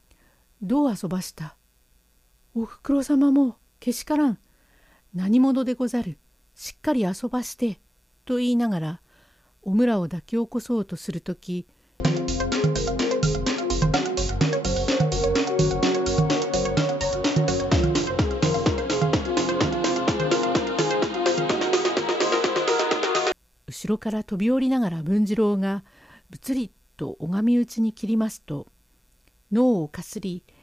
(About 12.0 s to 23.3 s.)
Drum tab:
HH |xxoxxxoxxxoxxxox|xxoxxxooxxoxxxox|xxoxxxoxxxoxxxox|xxoxxxooxxoxxxox|
SD |o---o---o---o---|o---o---o---o---|o---o---o---o---|o-o-o-o-o-o-o-o-|
CG |O----O----O----O|----O----O----O-|---O----O----O--|-O----O----O----|
BD |----------------|----------------|----------------|o---o---o---o---|

HH |xxoxxxoxxxoxxxox|xxoxxxooxxoxxxox|
SD |o-o-o-o-o-o-o-o-|oooooooooooooooo|
CG |O----O----O----O|----O----O----O-|
BD |o---o---o---o---|o---o---o---o---|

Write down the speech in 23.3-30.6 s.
後ろから飛び降りながら文次郎がぶつりと拝み打ちに切りますと脳をかすり